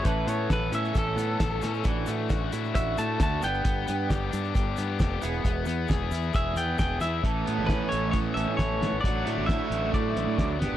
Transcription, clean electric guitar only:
\new Staff \with { instrumentName = "Clean electric guitar" } { \time 4/4 \key a \major \tempo 4 = 134 b'8 cis''8 b'8 e''8 a'2 | r2 e''8 a''8 a''8 g''8~ | g''4. r2 r8 | r2 e''8 g''8 g''8 e''8 |
r4 b'8 cis''8 cis''8 e''8 cis''4 | d''4 e''4 d''4. r8 | }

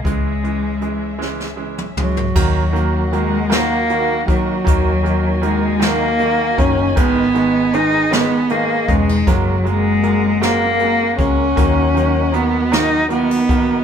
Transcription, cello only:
\new Staff \with { instrumentName = "Cello" } { \time 6/8 \key dis \phrygian \tempo 4. = 52 gis4. r4 fis8~ | fis4 gis8 ais4 fis8~ | fis4 gis8 ais4 cis'8 | b4 dis'8 b8 ais8 gis8 |
fis8 gis4 ais4 cis'8~ | cis'4 b8 dis'8 b4 | }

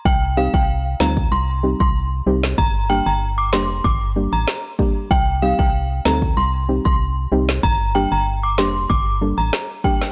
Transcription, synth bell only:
\new Staff \with { instrumentName = "Synth bell" } { \time 4/4 \key c \dorian \tempo 4 = 95 g''16 r16 f''16 g''16 r8 bes''16 r16 c'''16 r8 c'''16 r4 | bes''16 r16 g''16 bes''16 r16 d'''16 c'''16 r16 d'''16 r8 bes''16 r4 | g''16 r16 f''16 g''16 r8 bes''16 r16 c'''16 r8 c'''16 r4 | bes''16 r16 g''16 bes''16 r16 d'''16 c'''16 r16 d'''16 r8 bes''16 r8 g''16 r16 | }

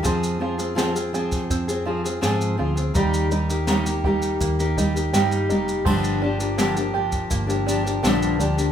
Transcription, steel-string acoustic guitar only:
\new Staff \with { instrumentName = "Steel-string acoustic guitar" } { \time 4/4 \key g \phrygian \tempo 4 = 83 <f c' f' aes'>8 <f c' f' aes'>16 <c' f' aes'>16 <f c' f' aes'>16 <c' f' aes'>16 <f c' f' aes'>8. <c' f' aes'>16 <f c' f' aes'>16 <c' f' aes'>16 <f c' f' aes'>8 <f c' f' aes'>16 <c' f' aes'>16 | <ees g bes ees' g'>8 <g bes ees' g'>16 <bes ees' g'>16 <ees g bes ees' g'>16 <bes ees' g'>16 <g bes ees' g'>8. <bes ees' g'>16 <g bes ees' g'>16 <bes ees' g'>16 <ees g bes ees' g'>8 <g bes ees' g'>8 | <g, d f bes d' g'>8 <f bes d' g'>16 <f bes d' g'>16 <g, d f bes d' g'>16 <f bes d' g'>16 <f bes d' g'>8. <f bes d' g'>16 <f bes d' g'>16 <f bes d' g'>16 <g, d f bes d' g'>8 <f bes d' g'>16 <f bes d' g'>16 | }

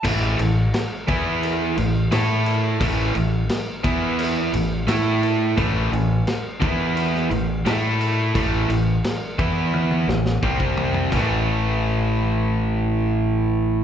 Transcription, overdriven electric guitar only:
\new Staff \with { instrumentName = "Overdriven electric guitar" } { \clef bass \time 4/4 \key e \dorian \tempo 4 = 87 <a, e a>8 <a, e>8 r8 <e b e'>4 <a, e>8 <a e' a'>4 | <a, e a>8 <a, e>8 r8 <e b e'>4 <a, e>8 <a e' a'>4 | <a, e a>8 <a, e>8 r8 <e b e'>4 <a, e>8 <a e' a'>4 | <a, e a>8 <a, e>8 r8 <e b e'>4 <a, e>8 <c g c'>4 |
<a, e a>1 | }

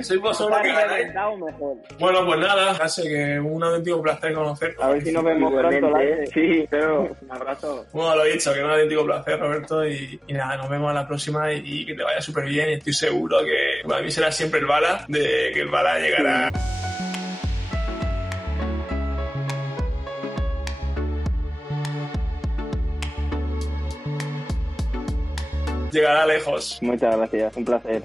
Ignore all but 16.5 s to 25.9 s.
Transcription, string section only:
\new Staff \with { instrumentName = "String section" } { \time 4/4 \key fis \minor \tempo 4 = 102 << { <fis a'>1 | <cis gis'>2.~ <cis gis'>8 <d a'>8~ | <d a'>2.~ <d a'>8 <d a'>8~ | <d a'>1 | } \\ { <cis' e'>1~ | <cis' e'>2.~ <cis' e'>8 <d' fis'>8~ | <d' fis'>2.~ <d' fis'>8 <b cis''>8~ | <b cis''>1 | } >> }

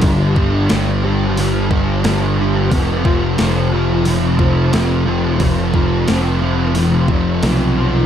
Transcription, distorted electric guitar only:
\new Staff \with { instrumentName = "Distorted electric guitar" } { \clef bass \time 4/4 \key f \lydian \tempo 4 = 89 <g, d g>8 <d g>8 <g, d g>8 <d g>8 <g, d g>8 <d g>8 <g, d g>8 <d g>8 | <f, c f>8 <c f>8 <f, c f>8 <c f>8 <f, c f>8 <c f>8 <f, c f>8 <c f>8 | <f, c f>8 <c f>8 <f, c f>8 <c f>8 <f, c f>8 <c f>8 <f, c f>8 <c f>8 | }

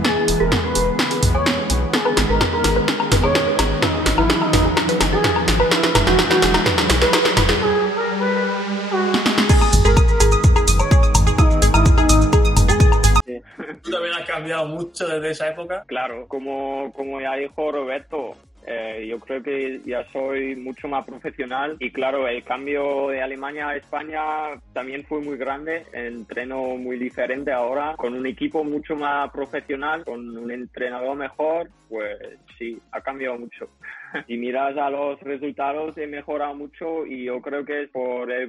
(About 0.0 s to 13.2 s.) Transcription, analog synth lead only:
\new Staff \with { instrumentName = "Analog synth lead" } { \time 4/4 \key gis \minor \tempo 4 = 127 gis'8 r16 ais'16 r16 b'8 r4 cis''8 r8. | gis'8 r16 ais'16 r16 ais'8 r4 cis''8 r8. | dis'8 r16 e'16 r16 dis'8 r4 gis'8 r8. | e'8 r16 fis'16 r16 fis'8 r4 b'8 r8. |
gis'8 r16 ais'16 r16 b'8 r4 fis'8 r8. | gis'8 r16 ais'16 r16 ais'8 r4 cis''8 r8. | dis'8 r16 e'16 r16 dis'8 r4 gis'8 r8. | }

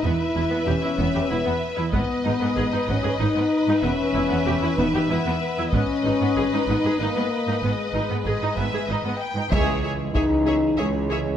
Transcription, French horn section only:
\new Staff \with { instrumentName = "French horn section" } { \time 3/4 \key gis \minor \tempo 4 = 95 e'4 cis'4 b8 r8 | b4. cis'8 dis'4 | cis'4. dis'8 b4 | cis'4. dis'8 ais4 |
gis2~ gis8 r8 | \key cis \dorian gis4 dis'4 cis'4 | }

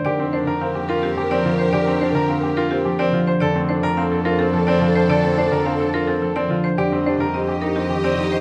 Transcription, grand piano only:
\new Staff \with { instrumentName = "Grand piano" } { \time 3/4 \key g \minor \tempo 4 = 107 g'16 c'16 d'16 bes'16 c'16 g'16 f'16 c'16 g'16 c'16 f'16 c''16 | g'16 c'16 d'16 bes'16 c'16 g'16 f'16 c'16 g'16 c'16 f'16 c''16 | a'16 c'16 d'16 bes'16 c'16 a'16 f'16 c'16 a'16 c'16 f'16 c''16 | a'16 c'16 d'16 bes'16 c'16 a'16 f'16 c'16 a'16 c'16 f'16 c''16 |
g'16 c'16 d'16 bes'16 c'16 g'16 ees'16 c'16 g'16 c'16 ees'16 c''16 | }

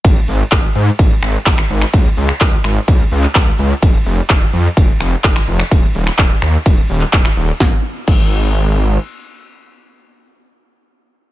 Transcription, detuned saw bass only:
\new Staff \with { instrumentName = "Detuned saw bass" } { \clef bass \time 4/4 \key des \lydian \tempo 4 = 127 aes,,8 aes,,8 aes,,8 aes,8 aes,,8 aes,,8 aes,,8 aes,,8 | des,8 des,8 des,8 aes,,8 des,8 des,8 des,8 des,8 | f,,8 f,,8 f,,8 f,8 f,,8 f,,8 f,,8 f,,8 | ees,,8 ees,,8 ees,,8 ees,8 ees,,8 ees,,8 ees,,8 ees,,8 |
aes,,8 r8 aes,,2 r4 | r1 | }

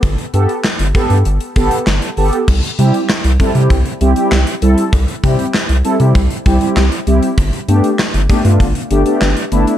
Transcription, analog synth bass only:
\new Staff \with { instrumentName = "Analog synth bass" } { \clef bass \time 4/4 \key c \major \tempo 4 = 98 g,,16 r16 g,16 r8 g,,16 r16 g,16 g,,16 r16 g,,16 r16 g,,16 r16 g,,16 r16 | c,16 r16 c16 r8 c,16 r16 c16 c,16 r16 c,16 r16 c,16 r16 c,16 r16 | c,16 r16 c16 r8 c,16 r16 c16 c,16 r16 c,16 r16 c,16 r16 c,16 r16 | g,,16 r16 g,16 r8 g,,16 r16 g,16 g,,16 r16 g,,16 r16 g,,16 r16 g,,16 r16 | }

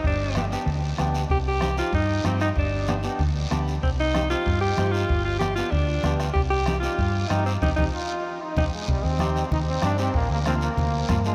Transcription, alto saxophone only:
\new Staff \with { instrumentName = "Alto saxophone" } { \time 4/4 \key c \minor \tempo 4 = 190 d'4. r2 r8 | g'8 g'4 f'8 ees'4 c'8 ees'8 | d'4. r2 r8 | c'8 ees'4 f'4 g'4 f'8~ |
f'8 f'8 g'8 f'8 d'4. r8 | g'8 g'4 f'4. ees'8 c'8 | ees'8 ees'8 r2 ees'8 r8 | r1 |
r1 | }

